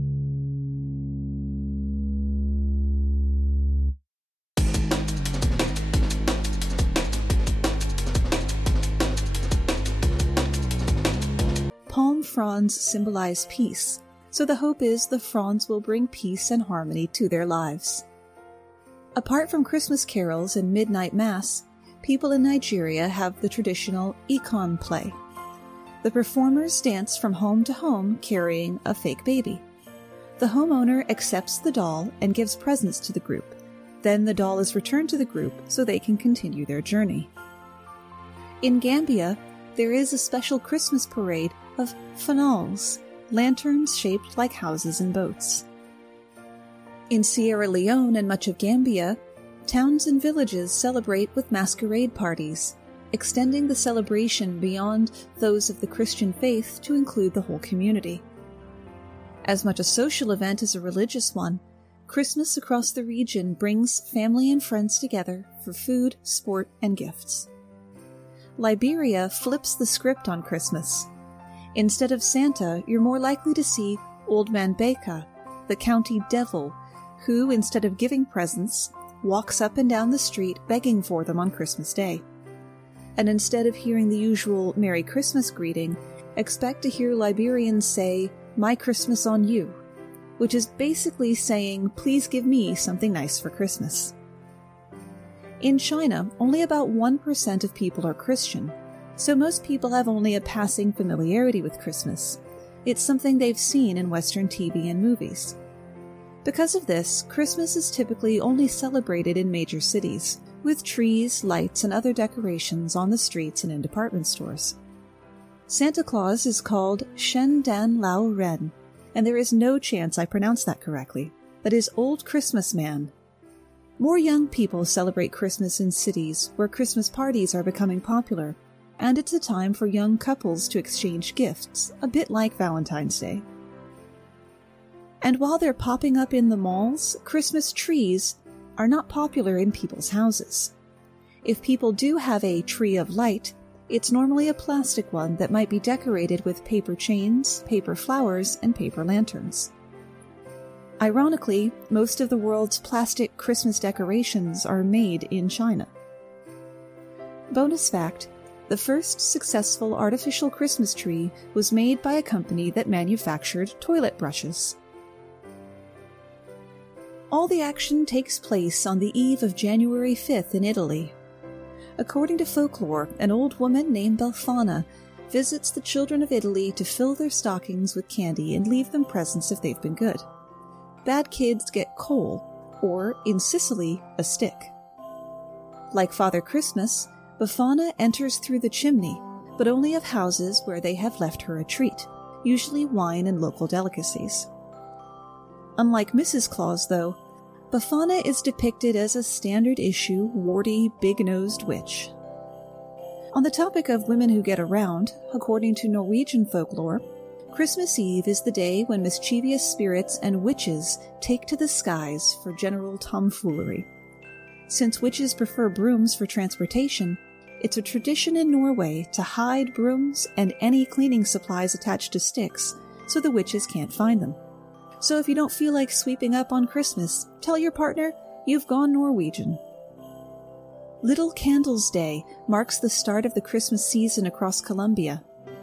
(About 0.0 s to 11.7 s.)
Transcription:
0.00 3.89 C#2 medium
4.57 4.82 G#1 loud
4.57 kick loud
4.57 closed hi-hat loud
4.57 ride medium
4.57 crash loud
4.66 snare soft
4.74 kick medium
4.74 closed hi-hat medium
4.74 ride medium
4.74 shaker medium
4.83 5.18 G#1 medium
4.91 snare loud
4.91 closed hi-hat loud
4.91 ride medium
5.00 ride soft
5.08 closed hi-hat medium
5.08 ride medium
5.08 shaker medium
5.17 5.44 F#1 medium
5.17 shaker soft
5.25 closed hi-hat loud
5.25 ride medium
5.34 snare medium
5.34 shaker soft
5.42 5.70 D#1 loud
5.42 kick loud
5.42 closed hi-hat medium
5.42 ride medium
5.42 shaker medium
5.50 snare medium
5.59 snare loud
5.59 closed hi-hat loud
5.59 ride medium
5.67 5.92 G#1 medium
5.67 snare soft
5.67 shaker soft
5.76 closed hi-hat medium
5.76 ride medium
5.76 shaker medium
5.93 6.18 G#1 loud
5.93 kick loud
5.93 closed hi-hat loud
5.93 ride loud
6.02 snare medium
6.11 closed hi-hat medium
6.11 ride medium
6.11 shaker medium
6.19 6.55 G#1 medium
6.28 snare loud
6.28 closed hi-hat loud
6.28 ride medium
6.35 snare medium
6.45 closed hi-hat medium
6.45 ride medium
6.45 shaker medium
6.53 6.80 F#1 medium
6.53 shaker soft
6.61 closed hi-hat loud
6.61 ride medium
6.70 snare soft
6.70 shaker soft
6.79 7.06 D#1 loud
6.79 kick loud
6.79 closed hi-hat medium
6.79 ride medium
6.79 shaker medium
6.96 snare loud
6.96 closed hi-hat loud
6.96 ride medium
7.04 7.29 G#1 medium
7.04 snare soft
7.04 shaker soft
7.13 snare soft
7.13 closed hi-hat medium
7.13 ride medium
7.13 shaker medium
7.30 7.54 G#1 loud
7.30 kick loud
7.30 closed hi-hat loud
7.30 ride medium
7.38 snare soft
7.47 kick medium
7.47 closed hi-hat medium
7.47 ride medium
7.47 shaker medium
7.56 7.91 G#1 medium
7.64 snare loud
7.64 closed hi-hat loud
7.64 ride medium
7.73 ride soft
7.81 closed hi-hat medium
7.81 ride medium
7.81 shaker medium
7.90 8.17 F#1 medium
7.90 shaker soft
7.98 closed hi-hat medium
7.98 ride medium
8.06 snare medium
8.06 shaker soft
8.15 8.43 D#1 loud
8.15 kick loud
8.15 closed hi-hat medium
8.15 ride medium
8.15 shaker medium
8.24 snare soft
8.32 snare loud
8.32 closed hi-hat loud
8.32 ride medium
8.41 8.65 G#1 medium
8.41 snare soft
8.41 shaker soft
8.49 closed hi-hat medium
8.49 ride medium
8.49 shaker medium
8.66 8.91 G#1 loud
8.66 kick loud
8.66 closed hi-hat medium
8.66 ride medium
8.74 snare medium
8.83 closed hi-hat medium
8.83 ride medium
8.83 shaker medium
8.92 9.28 G#1 medium
9.00 snare loud
9.00 closed hi-hat loud
9.00 ride medium
9.09 snare medium
9.17 closed hi-hat medium
9.17 ride medium
9.17 shaker medium
9.26 9.53 F#1 medium
9.26 shaker soft
9.35 closed hi-hat medium
9.35 ride medium
9.43 snare soft
9.43 shaker soft
9.51 9.79 D#1 loud
9.51 kick loud
9.51 closed hi-hat medium
9.51 ride medium
9.51 shaker medium
9.68 snare loud
9.68 closed hi-hat medium
9.68 ride medium
9.77 10.01 G#1 loud
9.77 snare soft
9.77 shaker soft
9.86 snare soft
9.86 closed hi-hat medium
9.86 ride medium
9.86 shaker medium
10.02 10.27 C#2 loud
10.02 kick loud
10.02 closed hi-hat medium
10.02 ride medium
10.11 snare soft
10.20 kick medium
10.20 closed hi-hat medium
10.20 ride medium
10.20 shaker medium
10.28 10.64 C#2 medium
10.37 snare loud
10.37 closed hi-hat medium
10.37 ride medium
10.45 ride soft
10.54 closed hi-hat medium
10.54 ride medium
10.54 shaker medium
10.63 10.89 B1 medium
10.63 shaker soft
10.71 closed hi-hat medium
10.71 ride medium
10.79 snare medium
10.79 shaker soft
10.88 11.15 G#1 loud
10.88 kick loud
10.88 closed hi-hat medium
10.88 ride medium
10.88 shaker medium
10.96 snare soft
11.05 snare loud
11.05 closed hi-hat medium
11.05 ride medium
11.13 11.38 C#2 medium
11.13 snare soft
11.13 shaker soft
11.22 closed hi-hat medium
11.22 ride medium
11.22 shaker medium
11.39 11.63 C#2 loud
11.39 kick loud
11.39 closed hi-hat medium
11.39 ride medium
11.47 snare medium
11.56 closed hi-hat medium
11.56 ride medium
11.56 shaker medium
11.64 11.70 C#2 medium

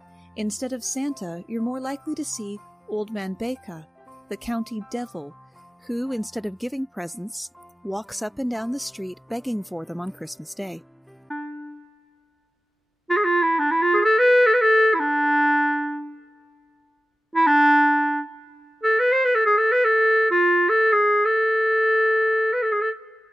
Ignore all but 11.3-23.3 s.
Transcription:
11.30 11.83 D4 medium
13.10 13.18 F4 medium
13.17 13.26 G#4 medium
13.25 13.44 F4 medium
13.43 13.61 E4 medium
13.59 13.73 D4 medium
13.72 13.84 E4 medium
13.82 13.93 F4 medium
13.93 14.02 F4 medium
13.93 13.97 G#4 medium
14.00 14.04 G#4 medium
14.05 14.20 A4 medium
14.19 14.48 B4 medium
14.46 14.55 A4 medium
14.54 14.63 B4 medium
14.61 14.96 A4 loud
14.94 15.01 E4 medium
14.99 16.23 D4 medium
17.35 17.48 E4 medium
17.47 18.20 D4 medium
18.83 19.01 A4 medium
18.99 19.13 B4 medium
19.12 19.26 C5 medium
19.25 19.36 B4 medium
19.35 19.45 A4 medium
19.46 19.59 G#4 medium
19.58 19.73 A4 medium
19.72 19.86 B4 medium
19.84 20.30 A4 medium
20.31 20.71 F4 medium
20.69 20.94 A4 medium
20.92 21.27 G#4 medium
21.25 22.54 A4 medium
22.53 22.64 B4 medium
22.62 22.73 A4 medium
22.72 22.83 G#4 medium
22.81 22.90 A4 medium

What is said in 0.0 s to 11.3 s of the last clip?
Instead of Santa, you're more likely to see Old Man Beka, the county devil, who, instead of giving presents, walks up and down the street begging for them on Christmas Day.